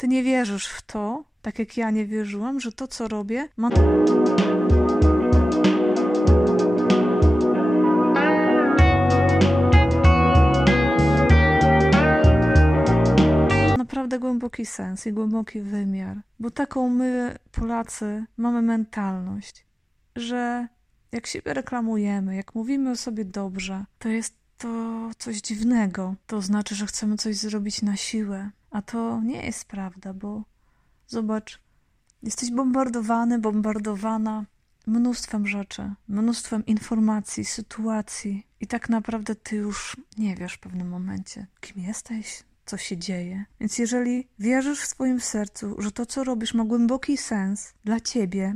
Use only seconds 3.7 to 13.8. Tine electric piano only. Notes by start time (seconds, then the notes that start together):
3.74 F#3 B3 D#4
3.79 G#4
6.25 F#3 B3 D#4
6.29 G#4
7.84 B5
8.16 G#5
8.47 F#5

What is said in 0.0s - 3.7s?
Ty nie wierzysz w to, tak jak ja nie wierzyłam, że to, co robię, ma